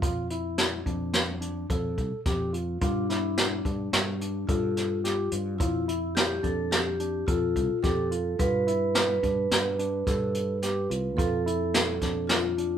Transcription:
0.02 0.82 F2 medium
0.02 0.27 F4 medium
0.02 kick loud
0.02 closed hi-hat medium
0.30 0.80 E4 medium
0.30 closed hi-hat medium
0.58 snare loud
0.58 closed hi-hat medium
0.86 1.66 F2 medium
0.86 1.35 D4 medium
0.86 kick medium
0.86 closed hi-hat medium
1.14 snare medium
1.14 closed hi-hat medium
1.41 1.66 D4 medium
1.41 closed hi-hat medium
1.70 1.95 F2 medium
1.70 2.19 A4 medium
1.70 kick loud
1.70 closed hi-hat medium
1.98 2.11 C2 medium
1.98 kick medium
1.98 closed hi-hat medium
2.26 2.77 F2 medium
2.26 2.51 G4 medium
2.26 kick loud
2.26 snare soft
2.26 closed hi-hat medium
2.53 2.78 F4 medium
2.53 closed hi-hat medium
2.81 3.61 G2 medium
2.81 4.54 D4 medium
2.81 3.06 F4 medium
2.81 kick loud
2.81 closed hi-hat medium
3.10 3.59 E4 medium
3.10 snare soft
3.10 closed hi-hat medium
3.38 snare loud
3.38 closed hi-hat medium
3.65 3.91 G2 medium
3.65 4.15 D4 medium
3.65 kick medium
3.65 closed hi-hat medium
3.93 4.45 G2 medium
3.93 snare loud
3.93 closed hi-hat medium
4.21 4.46 D4 medium
4.21 closed hi-hat medium
4.47 5.28 G2 medium
4.47 5.56 F4 medium
4.47 4.98 A4 medium
4.47 kick loud
4.47 closed hi-hat medium
4.77 snare soft
4.77 closed hi-hat medium
5.04 5.29 G4 medium
5.04 snare soft
5.04 closed hi-hat medium
5.32 5.60 G2 medium
5.32 5.57 F4 medium
5.32 closed hi-hat medium
5.59 6.40 F2 medium
5.59 6.11 E4 medium
5.59 5.85 F4 medium
5.59 kick loud
5.59 closed hi-hat medium
5.88 6.38 E4 medium
5.88 closed hi-hat medium
6.15 6.44 G4 medium
6.15 snare loud
6.15 closed hi-hat medium
6.43 7.24 F2 medium
6.43 6.93 D4 medium
6.43 6.72 A4 medium
6.43 kick medium
6.43 closed hi-hat medium
6.71 7.23 G4 medium
6.71 snare loud
6.71 closed hi-hat medium
7.00 7.25 D4 medium
7.00 closed hi-hat medium
7.27 7.54 F2 medium
7.27 7.85 F4 medium
7.27 7.77 A4 medium
7.27 kick loud
7.27 closed hi-hat medium
7.56 7.69 C2 medium
7.56 kick medium
7.56 closed hi-hat medium
7.83 8.35 F2 medium
7.83 8.08 G4 medium
7.83 8.41 A4 medium
7.83 kick loud
7.83 snare soft
7.83 closed hi-hat medium
8.11 8.36 F4 medium
8.11 closed hi-hat medium
8.39 9.19 G2 medium
8.39 8.64 F4 medium
8.39 8.94 B4 loud
8.39 kick loud
8.39 closed hi-hat medium
8.67 9.17 E4 medium
8.67 closed hi-hat medium
8.95 11.25 B4 medium
8.95 snare loud
8.95 closed hi-hat medium
9.23 9.49 G2 medium
9.23 9.73 D4 medium
9.23 kick medium
9.23 closed hi-hat medium
9.51 10.03 G2 medium
9.51 snare loud
9.51 closed hi-hat medium
9.79 10.04 D4 medium
9.79 closed hi-hat medium
10.07 10.86 G2 medium
10.07 10.57 A4 medium
10.07 kick loud
10.07 snare soft
10.07 closed hi-hat medium
10.35 closed hi-hat medium
10.62 10.88 G4 medium
10.62 snare soft
10.62 closed hi-hat medium
10.90 11.19 C2 medium
10.90 11.15 F4 medium
10.90 closed hi-hat medium
11.17 11.98 F2 medium
11.17 11.43 F4 medium
11.17 12.32 A4 loud
11.17 kick loud
11.17 closed hi-hat medium
11.46 11.96 E4 medium
11.46 closed hi-hat medium
11.74 snare loud
11.74 closed hi-hat medium
12.01 12.78 F2 medium
12.01 12.52 D4 medium
12.01 kick medium
12.01 snare soft
12.01 closed hi-hat medium
12.27 12.78 F4 medium
12.27 snare loud
12.27 closed hi-hat medium
12.58 12.78 D4 medium
12.58 closed hi-hat medium

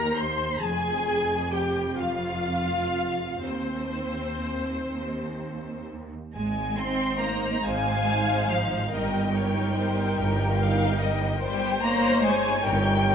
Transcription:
0.00 0.63 D#2 medium
0.00 0.18 A#4 medium
0.00 0.18 A#5 medium
0.00 0.19 A#5 loud
0.17 0.62 C5 medium
0.17 0.63 C6 medium
0.17 0.63 C6 loud
0.61 3.39 F1 medium
0.61 3.38 F2 medium
0.61 1.52 G#4 loud
0.61 1.51 G#5 loud
0.61 1.54 G#5 loud
1.53 2.00 G4 medium
1.53 1.99 G5 medium
1.53 2.00 G5 medium
1.98 3.43 F4 medium
1.98 3.42 F5 medium
1.98 3.40 F5 loud
3.41 4.87 D#2 medium
3.41 5.84 C4 medium
3.41 5.87 C5 medium
3.41 5.84 C5 medium
4.90 6.11 D#2 medium
4.90 6.12 D#2 medium
6.34 7.49 G#1 medium
6.34 6.75 G#3 medium
6.34 6.75 G#5 medium
6.78 7.21 C4 loud
6.78 8.04 D#4 medium
6.78 8.04 C5 medium
6.78 7.21 C6 loud
7.21 7.64 A#3 medium
7.21 7.64 A#5 loud
7.63 8.76 G#1 loud
7.63 8.47 G#3 medium
7.63 8.87 F5 loud
7.63 8.50 G#5 loud
8.07 8.90 D#4 medium
8.07 8.90 C5 medium
8.49 8.91 F3 loud
8.49 8.92 F5 loud
8.91 10.02 G1 medium
8.91 11.36 G3 medium
8.91 9.32 D#4 medium
8.91 9.32 A#4 medium
8.91 9.34 D#5 medium
8.91 11.41 G5 medium
9.33 10.56 D#4 medium
9.33 10.56 A#4 medium
9.33 9.75 C#5 medium
9.74 10.16 C5 medium
10.16 11.26 G1 loud
10.16 10.58 A#4 medium
10.58 11.39 D#4 medium
10.58 11.39 A#4 medium
10.58 10.99 F5 loud
11.01 11.41 D#5 medium
11.40 12.50 G1 medium
11.40 11.81 G3 loud
11.40 12.62 C5 loud
11.40 11.82 G5 loud
11.82 12.22 A#3 loud
11.82 13.04 D#4 medium
11.82 13.04 C#5 medium
11.82 12.23 A#5 loud
12.22 12.64 G#3 loud
12.22 12.65 G#5 loud
12.64 13.14 G1 loud
12.64 13.14 G3 medium
12.64 13.14 A#4 medium
12.64 13.14 G5 loud
13.06 13.14 D#4 medium
13.06 13.14 C#5 medium

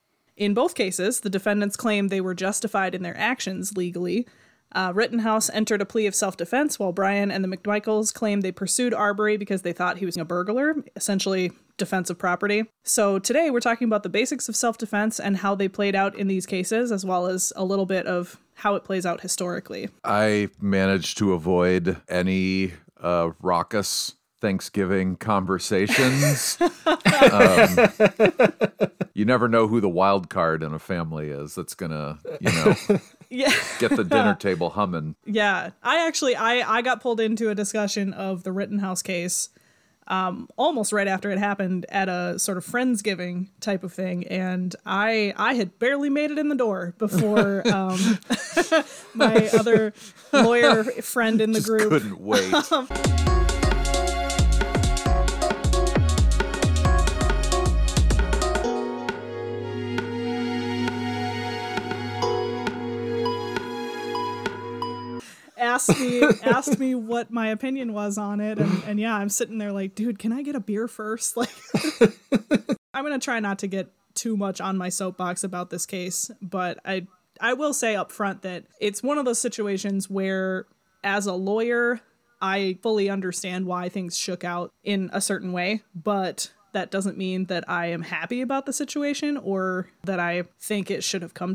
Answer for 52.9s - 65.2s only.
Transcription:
52.90 59.69 C#4 medium
52.90 59.33 F#4 medium
52.90 55.95 F5 medium
52.95 cross-stick medium
52.95 closed hi-hat soft
53.04 53.59 D#2 medium
53.04 open hi-hat loud
53.18 open hi-hat medium
53.27 53.41 F4 loud
53.27 53.41 F#4 medium
53.27 53.41 C#5 loud
53.27 kick loud
53.49 cross-stick medium
53.49 open hi-hat loud
53.63 53.95 F#1 loud
53.63 53.69 F4 loud
53.63 53.69 F#4 medium
53.63 53.69 D#5 loud
53.63 closed hi-hat medium
53.71 cross-stick loud
53.85 closed hi-hat medium
53.94 54.40 A#1 medium
53.94 54.09 F4 medium
53.94 54.09 F#4 medium
53.94 54.09 C#5 medium
53.94 open hi-hat loud
54.07 closed hi-hat medium
54.30 closed hi-hat medium
54.39 54.71 D#1 medium
54.39 kick loud
54.39 open hi-hat loud
54.52 closed hi-hat medium
54.61 cross-stick loud
54.75 54.82 D#2 loud
54.75 cross-stick medium
54.75 closed hi-hat soft
54.83 54.95 D#1 medium
54.83 open hi-hat loud
54.97 closed hi-hat medium
55.06 55.17 D#1 loud
55.06 55.20 F4 loud
55.06 55.20 F#4 loud
55.06 55.20 C#5 loud
55.06 kick loud
55.28 cross-stick medium
55.28 open hi-hat loud
55.42 55.48 F4 medium
55.42 55.48 F#4 medium
55.42 55.48 D#5 loud
55.42 closed hi-hat medium
55.50 cross-stick loud
55.64 kick medium
55.64 closed hi-hat medium
55.73 55.88 F4 medium
55.73 55.88 F#4 medium
55.73 55.88 C#5 medium
55.73 open hi-hat loud
55.83 59.41 D#5 medium
55.83 closed hi-hat medium
55.95 56.15 D#2 medium
56.09 closed hi-hat medium
56.18 56.29 G#1 medium
56.18 kick loud
56.18 open hi-hat loud
56.31 closed hi-hat medium
56.40 cross-stick loud
56.54 cross-stick medium
56.54 closed hi-hat soft
56.62 57.17 D#2 medium
56.62 open hi-hat loud
56.76 open hi-hat medium
56.85 57.00 F4 loud
56.85 57.00 F#4 medium
56.85 57.00 C#5 loud
56.85 kick loud
56.99 closed hi-hat soft
57.07 cross-stick medium
57.07 open hi-hat loud
57.21 57.54 F#1 loud
57.21 57.27 F4 loud
57.21 57.27 F#4 medium
57.21 57.27 D#5 loud
57.21 closed hi-hat medium
57.30 cross-stick loud
57.43 closed hi-hat medium
57.52 57.94 A#1 medium
57.52 57.67 F4 medium
57.52 57.67 F#4 medium
57.52 57.67 C#5 medium
57.52 open hi-hat loud
57.66 kick medium
57.66 closed hi-hat medium
57.88 closed hi-hat medium
57.97 kick loud
57.97 open hi-hat loud
58.10 58.62 A#1 loud
58.10 closed hi-hat medium
58.19 cross-stick medium
58.33 cross-stick medium
58.33 closed hi-hat soft
58.42 58.62 F4 loud
58.42 58.62 F#4 medium
58.42 58.62 D#5 loud
58.42 open hi-hat loud
58.55 cross-stick medium
58.55 closed hi-hat medium
58.64 65.20 G#2 medium
58.64 65.20 B3 medium
58.64 62.20 B3 medium
58.64 64.91 B3 medium
58.64 65.20 D#4 medium
58.64 65.20 F#4 medium
58.64 62.20 F#4 medium
58.64 62.20 G#4 medium
58.64 65.20 A#4 medium
58.64 62.20 A#4 medium
59.07 64.91 G#4 medium
59.07 cross-stick loud
59.61 62.88 A#4 medium
59.98 cross-stick loud
60.20 63.15 F#5 medium
60.88 cross-stick loud
61.77 cross-stick loud
61.91 cross-stick medium
62.22 64.91 B3 medium
62.22 64.91 F#4 medium
62.22 64.91 G#4 medium
62.22 64.91 A#4 medium
62.22 62.44 B5 loud
62.67 cross-stick loud
63.03 64.91 G#5 medium
63.25 63.53 B5 medium
63.56 cross-stick loud
64.15 64.37 B5 medium
64.46 cross-stick loud
64.82 64.91 B5 medium

